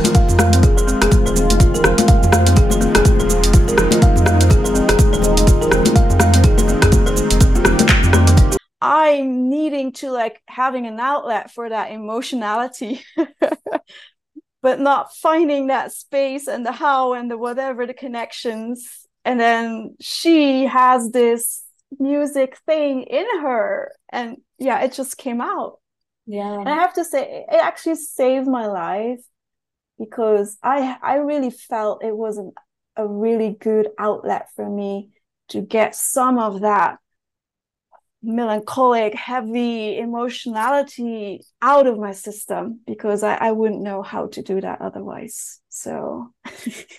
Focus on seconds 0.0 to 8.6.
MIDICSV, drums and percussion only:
0, 0, Header, 1, 2, 480
1, 0, Start_track
1, 0, Key_signature, -4, "minor"
1, 0, Tempo, 483871
1, 1588, Time_signature, 4, 2, 24, 8
1, 8504, End_track
2, 0, Start_track
2, 0, Title_t, "Drums"
2, 40, Note_on_c, 9, 63, 93
2, 48, Note_on_c, 9, 42, 54
2, 55, Note_on_c, 9, 82, 51
2, 139, Note_off_c, 9, 63, 0
2, 145, Note_off_c, 9, 42, 0
2, 145, Note_on_c, 9, 42, 43
2, 147, Note_on_c, 9, 36, 114
2, 152, Note_off_c, 9, 82, 0
2, 152, Note_on_c, 9, 82, 50
2, 245, Note_off_c, 9, 42, 0
2, 246, Note_off_c, 9, 36, 0
2, 252, Note_off_c, 9, 82, 0
2, 283, Note_on_c, 9, 62, 39
2, 285, Note_on_c, 9, 64, 85
2, 292, Note_on_c, 9, 82, 50
2, 382, Note_off_c, 9, 62, 0
2, 384, Note_off_c, 9, 64, 0
2, 384, Note_on_c, 9, 37, 89
2, 386, Note_on_c, 9, 63, 95
2, 391, Note_off_c, 9, 82, 0
2, 391, Note_on_c, 9, 82, 85
2, 483, Note_off_c, 9, 37, 0
2, 486, Note_off_c, 9, 63, 0
2, 490, Note_off_c, 9, 82, 0
2, 526, Note_on_c, 9, 42, 53
2, 533, Note_on_c, 9, 82, 51
2, 625, Note_off_c, 9, 42, 0
2, 626, Note_on_c, 9, 42, 41
2, 627, Note_on_c, 9, 36, 116
2, 632, Note_off_c, 9, 82, 0
2, 633, Note_on_c, 9, 82, 47
2, 634, Note_on_c, 9, 62, 46
2, 725, Note_off_c, 9, 42, 0
2, 726, Note_off_c, 9, 36, 0
2, 732, Note_off_c, 9, 82, 0
2, 733, Note_off_c, 9, 62, 0
2, 772, Note_on_c, 9, 82, 88
2, 871, Note_off_c, 9, 82, 0
2, 874, Note_on_c, 9, 82, 49
2, 973, Note_off_c, 9, 82, 0
2, 1008, Note_on_c, 9, 37, 87
2, 1008, Note_on_c, 9, 42, 51
2, 1015, Note_on_c, 9, 82, 48
2, 1021, Note_on_c, 9, 62, 41
2, 1104, Note_on_c, 9, 64, 90
2, 1107, Note_off_c, 9, 37, 0
2, 1107, Note_off_c, 9, 42, 0
2, 1107, Note_on_c, 9, 36, 110
2, 1107, Note_on_c, 9, 42, 41
2, 1108, Note_on_c, 9, 63, 86
2, 1114, Note_off_c, 9, 82, 0
2, 1114, Note_on_c, 9, 82, 86
2, 1120, Note_off_c, 9, 62, 0
2, 1203, Note_off_c, 9, 64, 0
2, 1206, Note_off_c, 9, 36, 0
2, 1207, Note_off_c, 9, 42, 0
2, 1207, Note_off_c, 9, 63, 0
2, 1214, Note_off_c, 9, 82, 0
2, 1254, Note_on_c, 9, 82, 49
2, 1348, Note_on_c, 9, 63, 54
2, 1350, Note_on_c, 9, 62, 52
2, 1352, Note_on_c, 9, 64, 81
2, 1353, Note_off_c, 9, 82, 0
2, 1353, Note_on_c, 9, 82, 83
2, 1447, Note_off_c, 9, 63, 0
2, 1449, Note_off_c, 9, 62, 0
2, 1451, Note_off_c, 9, 64, 0
2, 1452, Note_off_c, 9, 82, 0
2, 1489, Note_on_c, 9, 63, 61
2, 1490, Note_on_c, 9, 42, 53
2, 1497, Note_on_c, 9, 82, 49
2, 1587, Note_off_c, 9, 42, 0
2, 1587, Note_on_c, 9, 36, 115
2, 1587, Note_on_c, 9, 42, 40
2, 1589, Note_off_c, 9, 63, 0
2, 1594, Note_off_c, 9, 82, 0
2, 1594, Note_on_c, 9, 82, 87
2, 1686, Note_off_c, 9, 36, 0
2, 1687, Note_off_c, 9, 42, 0
2, 1694, Note_off_c, 9, 82, 0
2, 1729, Note_on_c, 9, 62, 47
2, 1735, Note_on_c, 9, 82, 51
2, 1824, Note_on_c, 9, 64, 96
2, 1825, Note_on_c, 9, 37, 89
2, 1829, Note_off_c, 9, 62, 0
2, 1833, Note_off_c, 9, 82, 0
2, 1833, Note_on_c, 9, 82, 52
2, 1923, Note_off_c, 9, 64, 0
2, 1925, Note_off_c, 9, 37, 0
2, 1932, Note_off_c, 9, 82, 0
2, 1965, Note_on_c, 9, 42, 53
2, 1969, Note_on_c, 9, 63, 105
2, 1972, Note_on_c, 9, 82, 51
2, 2064, Note_off_c, 9, 42, 0
2, 2064, Note_on_c, 9, 42, 41
2, 2067, Note_on_c, 9, 36, 119
2, 2068, Note_off_c, 9, 63, 0
2, 2071, Note_off_c, 9, 82, 0
2, 2071, Note_on_c, 9, 82, 53
2, 2164, Note_off_c, 9, 42, 0
2, 2166, Note_off_c, 9, 36, 0
2, 2171, Note_off_c, 9, 82, 0
2, 2213, Note_on_c, 9, 82, 52
2, 2215, Note_on_c, 9, 62, 36
2, 2217, Note_on_c, 9, 64, 92
2, 2306, Note_on_c, 9, 37, 92
2, 2308, Note_on_c, 9, 63, 101
2, 2312, Note_off_c, 9, 82, 0
2, 2313, Note_on_c, 9, 82, 89
2, 2315, Note_off_c, 9, 62, 0
2, 2316, Note_off_c, 9, 64, 0
2, 2405, Note_off_c, 9, 37, 0
2, 2407, Note_off_c, 9, 63, 0
2, 2412, Note_off_c, 9, 82, 0
2, 2445, Note_on_c, 9, 42, 51
2, 2452, Note_on_c, 9, 82, 52
2, 2538, Note_on_c, 9, 62, 50
2, 2544, Note_off_c, 9, 42, 0
2, 2544, Note_on_c, 9, 64, 88
2, 2545, Note_on_c, 9, 42, 40
2, 2547, Note_on_c, 9, 36, 122
2, 2552, Note_off_c, 9, 82, 0
2, 2552, Note_on_c, 9, 82, 53
2, 2638, Note_off_c, 9, 62, 0
2, 2643, Note_off_c, 9, 64, 0
2, 2644, Note_off_c, 9, 42, 0
2, 2646, Note_off_c, 9, 36, 0
2, 2651, Note_off_c, 9, 82, 0
2, 2676, Note_on_c, 9, 63, 92
2, 2694, Note_on_c, 9, 82, 90
2, 2776, Note_off_c, 9, 63, 0
2, 2785, Note_on_c, 9, 63, 64
2, 2793, Note_off_c, 9, 82, 0
2, 2793, Note_on_c, 9, 82, 51
2, 2884, Note_off_c, 9, 63, 0
2, 2892, Note_off_c, 9, 82, 0
2, 2925, Note_on_c, 9, 37, 90
2, 2925, Note_on_c, 9, 42, 47
2, 2928, Note_on_c, 9, 62, 35
2, 2932, Note_on_c, 9, 82, 51
2, 3024, Note_off_c, 9, 37, 0
2, 3024, Note_off_c, 9, 42, 0
2, 3026, Note_on_c, 9, 42, 42
2, 3027, Note_off_c, 9, 62, 0
2, 3028, Note_on_c, 9, 36, 119
2, 3031, Note_off_c, 9, 82, 0
2, 3031, Note_on_c, 9, 63, 83
2, 3033, Note_on_c, 9, 82, 87
2, 3125, Note_off_c, 9, 42, 0
2, 3127, Note_off_c, 9, 36, 0
2, 3130, Note_off_c, 9, 63, 0
2, 3132, Note_off_c, 9, 82, 0
2, 3173, Note_on_c, 9, 82, 52
2, 3270, Note_on_c, 9, 62, 48
2, 3272, Note_off_c, 9, 82, 0
2, 3273, Note_on_c, 9, 82, 85
2, 3369, Note_off_c, 9, 62, 0
2, 3372, Note_off_c, 9, 82, 0
2, 3408, Note_on_c, 9, 42, 51
2, 3415, Note_on_c, 9, 82, 52
2, 3506, Note_off_c, 9, 42, 0
2, 3506, Note_on_c, 9, 42, 40
2, 3509, Note_on_c, 9, 36, 121
2, 3513, Note_off_c, 9, 82, 0
2, 3513, Note_on_c, 9, 82, 94
2, 3605, Note_off_c, 9, 42, 0
2, 3608, Note_off_c, 9, 36, 0
2, 3612, Note_off_c, 9, 82, 0
2, 3650, Note_on_c, 9, 62, 44
2, 3654, Note_on_c, 9, 82, 54
2, 3745, Note_on_c, 9, 64, 84
2, 3746, Note_on_c, 9, 37, 88
2, 3749, Note_off_c, 9, 62, 0
2, 3753, Note_off_c, 9, 82, 0
2, 3753, Note_on_c, 9, 82, 53
2, 3844, Note_off_c, 9, 64, 0
2, 3845, Note_off_c, 9, 37, 0
2, 3853, Note_off_c, 9, 82, 0
2, 3876, Note_on_c, 9, 63, 97
2, 3887, Note_on_c, 9, 42, 52
2, 3894, Note_on_c, 9, 82, 54
2, 3975, Note_off_c, 9, 63, 0
2, 3986, Note_off_c, 9, 42, 0
2, 3988, Note_on_c, 9, 42, 42
2, 3989, Note_on_c, 9, 36, 124
2, 3993, Note_off_c, 9, 82, 0
2, 3995, Note_on_c, 9, 82, 54
2, 4087, Note_off_c, 9, 42, 0
2, 4088, Note_off_c, 9, 36, 0
2, 4094, Note_off_c, 9, 82, 0
2, 4124, Note_on_c, 9, 64, 81
2, 4128, Note_on_c, 9, 62, 37
2, 4137, Note_on_c, 9, 82, 53
2, 4223, Note_off_c, 9, 64, 0
2, 4224, Note_on_c, 9, 63, 98
2, 4227, Note_off_c, 9, 62, 0
2, 4229, Note_on_c, 9, 37, 88
2, 4236, Note_off_c, 9, 82, 0
2, 4236, Note_on_c, 9, 82, 91
2, 4323, Note_off_c, 9, 63, 0
2, 4328, Note_off_c, 9, 37, 0
2, 4335, Note_off_c, 9, 82, 0
2, 4371, Note_on_c, 9, 42, 52
2, 4378, Note_on_c, 9, 82, 54
2, 4462, Note_on_c, 9, 62, 49
2, 4469, Note_on_c, 9, 36, 125
2, 4470, Note_off_c, 9, 42, 0
2, 4472, Note_on_c, 9, 42, 41
2, 4477, Note_off_c, 9, 82, 0
2, 4479, Note_on_c, 9, 82, 53
2, 4561, Note_off_c, 9, 62, 0
2, 4568, Note_off_c, 9, 36, 0
2, 4571, Note_off_c, 9, 42, 0
2, 4578, Note_off_c, 9, 82, 0
2, 4617, Note_on_c, 9, 82, 94
2, 4716, Note_off_c, 9, 82, 0
2, 4716, Note_on_c, 9, 82, 53
2, 4815, Note_off_c, 9, 82, 0
2, 4850, Note_on_c, 9, 37, 89
2, 4850, Note_on_c, 9, 42, 49
2, 4852, Note_on_c, 9, 62, 35
2, 4857, Note_on_c, 9, 82, 49
2, 4947, Note_on_c, 9, 63, 93
2, 4947, Note_on_c, 9, 64, 108
2, 4948, Note_off_c, 9, 42, 0
2, 4948, Note_on_c, 9, 42, 40
2, 4949, Note_off_c, 9, 37, 0
2, 4949, Note_on_c, 9, 36, 125
2, 4952, Note_off_c, 9, 62, 0
2, 4955, Note_off_c, 9, 82, 0
2, 4955, Note_on_c, 9, 82, 94
2, 5046, Note_off_c, 9, 63, 0
2, 5047, Note_off_c, 9, 42, 0
2, 5047, Note_off_c, 9, 64, 0
2, 5048, Note_off_c, 9, 36, 0
2, 5054, Note_off_c, 9, 82, 0
2, 5097, Note_on_c, 9, 82, 53
2, 5178, Note_on_c, 9, 64, 89
2, 5183, Note_on_c, 9, 62, 43
2, 5184, Note_on_c, 9, 63, 55
2, 5196, Note_off_c, 9, 82, 0
2, 5196, Note_on_c, 9, 82, 89
2, 5277, Note_off_c, 9, 64, 0
2, 5282, Note_off_c, 9, 62, 0
2, 5283, Note_off_c, 9, 63, 0
2, 5295, Note_off_c, 9, 82, 0
2, 5329, Note_on_c, 9, 42, 52
2, 5329, Note_on_c, 9, 63, 55
2, 5336, Note_on_c, 9, 82, 53
2, 5428, Note_off_c, 9, 42, 0
2, 5428, Note_off_c, 9, 63, 0
2, 5428, Note_on_c, 9, 42, 41
2, 5429, Note_on_c, 9, 36, 117
2, 5435, Note_off_c, 9, 82, 0
2, 5435, Note_on_c, 9, 82, 92
2, 5527, Note_off_c, 9, 42, 0
2, 5528, Note_off_c, 9, 36, 0
2, 5534, Note_off_c, 9, 82, 0
2, 5576, Note_on_c, 9, 62, 47
2, 5577, Note_on_c, 9, 82, 52
2, 5669, Note_on_c, 9, 37, 87
2, 5670, Note_on_c, 9, 64, 86
2, 5675, Note_off_c, 9, 62, 0
2, 5676, Note_off_c, 9, 82, 0
2, 5676, Note_on_c, 9, 82, 53
2, 5768, Note_off_c, 9, 37, 0
2, 5769, Note_off_c, 9, 64, 0
2, 5776, Note_off_c, 9, 82, 0
2, 5804, Note_on_c, 9, 63, 112
2, 5809, Note_on_c, 9, 42, 53
2, 5816, Note_on_c, 9, 82, 53
2, 5903, Note_off_c, 9, 63, 0
2, 5908, Note_on_c, 9, 36, 119
2, 5909, Note_off_c, 9, 42, 0
2, 5909, Note_on_c, 9, 42, 42
2, 5916, Note_off_c, 9, 82, 0
2, 5916, Note_on_c, 9, 82, 52
2, 6007, Note_off_c, 9, 36, 0
2, 6008, Note_off_c, 9, 42, 0
2, 6015, Note_off_c, 9, 82, 0
2, 6046, Note_on_c, 9, 62, 33
2, 6051, Note_on_c, 9, 64, 79
2, 6055, Note_on_c, 9, 82, 54
2, 6146, Note_off_c, 9, 62, 0
2, 6146, Note_on_c, 9, 37, 84
2, 6148, Note_on_c, 9, 63, 98
2, 6150, Note_off_c, 9, 64, 0
2, 6154, Note_off_c, 9, 82, 0
2, 6154, Note_on_c, 9, 82, 91
2, 6246, Note_off_c, 9, 37, 0
2, 6248, Note_off_c, 9, 63, 0
2, 6253, Note_off_c, 9, 82, 0
2, 6285, Note_on_c, 9, 42, 53
2, 6292, Note_on_c, 9, 82, 53
2, 6384, Note_off_c, 9, 42, 0
2, 6385, Note_on_c, 9, 42, 40
2, 6385, Note_on_c, 9, 64, 89
2, 6387, Note_on_c, 9, 36, 119
2, 6387, Note_on_c, 9, 62, 51
2, 6391, Note_off_c, 9, 82, 0
2, 6392, Note_on_c, 9, 82, 54
2, 6484, Note_off_c, 9, 64, 0
2, 6485, Note_off_c, 9, 42, 0
2, 6486, Note_off_c, 9, 62, 0
2, 6487, Note_off_c, 9, 36, 0
2, 6492, Note_off_c, 9, 82, 0
2, 6525, Note_on_c, 9, 63, 96
2, 6533, Note_on_c, 9, 82, 89
2, 6624, Note_off_c, 9, 63, 0
2, 6624, Note_on_c, 9, 63, 65
2, 6632, Note_off_c, 9, 82, 0
2, 6634, Note_on_c, 9, 82, 52
2, 6724, Note_off_c, 9, 63, 0
2, 6733, Note_off_c, 9, 82, 0
2, 6767, Note_on_c, 9, 37, 82
2, 6767, Note_on_c, 9, 42, 50
2, 6767, Note_on_c, 9, 62, 36
2, 6768, Note_on_c, 9, 36, 58
2, 6774, Note_on_c, 9, 82, 50
2, 6864, Note_off_c, 9, 42, 0
2, 6864, Note_on_c, 9, 42, 40
2, 6866, Note_off_c, 9, 37, 0
2, 6866, Note_off_c, 9, 62, 0
2, 6867, Note_off_c, 9, 36, 0
2, 6868, Note_on_c, 9, 36, 120
2, 6868, Note_on_c, 9, 63, 83
2, 6871, Note_off_c, 9, 82, 0
2, 6871, Note_on_c, 9, 82, 89
2, 6963, Note_off_c, 9, 42, 0
2, 6967, Note_off_c, 9, 36, 0
2, 6967, Note_off_c, 9, 63, 0
2, 6970, Note_off_c, 9, 82, 0
2, 7012, Note_on_c, 9, 82, 53
2, 7104, Note_on_c, 9, 62, 41
2, 7112, Note_off_c, 9, 82, 0
2, 7112, Note_on_c, 9, 63, 53
2, 7112, Note_on_c, 9, 82, 87
2, 7204, Note_off_c, 9, 62, 0
2, 7211, Note_off_c, 9, 63, 0
2, 7211, Note_off_c, 9, 82, 0
2, 7246, Note_on_c, 9, 42, 52
2, 7253, Note_on_c, 9, 82, 53
2, 7346, Note_off_c, 9, 42, 0
2, 7346, Note_on_c, 9, 42, 43
2, 7347, Note_on_c, 9, 36, 113
2, 7353, Note_off_c, 9, 82, 0
2, 7353, Note_on_c, 9, 82, 91
2, 7445, Note_off_c, 9, 42, 0
2, 7447, Note_off_c, 9, 36, 0
2, 7452, Note_off_c, 9, 82, 0
2, 7494, Note_on_c, 9, 62, 51
2, 7494, Note_on_c, 9, 82, 48
2, 7587, Note_on_c, 9, 37, 85
2, 7592, Note_on_c, 9, 64, 84
2, 7593, Note_off_c, 9, 62, 0
2, 7593, Note_off_c, 9, 82, 0
2, 7594, Note_on_c, 9, 82, 51
2, 7686, Note_off_c, 9, 37, 0
2, 7691, Note_off_c, 9, 64, 0
2, 7693, Note_off_c, 9, 82, 0
2, 7728, Note_on_c, 9, 42, 54
2, 7735, Note_on_c, 9, 82, 52
2, 7737, Note_on_c, 9, 63, 108
2, 7825, Note_off_c, 9, 42, 0
2, 7825, Note_on_c, 9, 39, 106
2, 7825, Note_on_c, 9, 42, 42
2, 7827, Note_on_c, 9, 36, 118
2, 7833, Note_off_c, 9, 82, 0
2, 7833, Note_on_c, 9, 82, 52
2, 7836, Note_off_c, 9, 63, 0
2, 7925, Note_off_c, 9, 39, 0
2, 7925, Note_off_c, 9, 42, 0
2, 7927, Note_off_c, 9, 36, 0
2, 7932, Note_off_c, 9, 82, 0
2, 7965, Note_on_c, 9, 64, 87
2, 7967, Note_on_c, 9, 62, 35
2, 7973, Note_on_c, 9, 82, 50
2, 8064, Note_off_c, 9, 64, 0
2, 8066, Note_off_c, 9, 62, 0
2, 8066, Note_on_c, 9, 37, 84
2, 8070, Note_on_c, 9, 63, 103
2, 8073, Note_off_c, 9, 82, 0
2, 8073, Note_on_c, 9, 82, 90
2, 8165, Note_off_c, 9, 37, 0
2, 8169, Note_off_c, 9, 63, 0
2, 8172, Note_off_c, 9, 82, 0
2, 8207, Note_on_c, 9, 42, 55
2, 8214, Note_on_c, 9, 82, 52
2, 8301, Note_on_c, 9, 62, 49
2, 8306, Note_off_c, 9, 42, 0
2, 8307, Note_on_c, 9, 36, 118
2, 8307, Note_on_c, 9, 42, 43
2, 8313, Note_off_c, 9, 82, 0
2, 8314, Note_on_c, 9, 82, 50
2, 8400, Note_off_c, 9, 62, 0
2, 8406, Note_off_c, 9, 36, 0
2, 8407, Note_off_c, 9, 42, 0
2, 8414, Note_off_c, 9, 82, 0
2, 8453, Note_on_c, 9, 82, 90
2, 8504, Note_off_c, 9, 82, 0
2, 8504, End_track
0, 0, End_of_file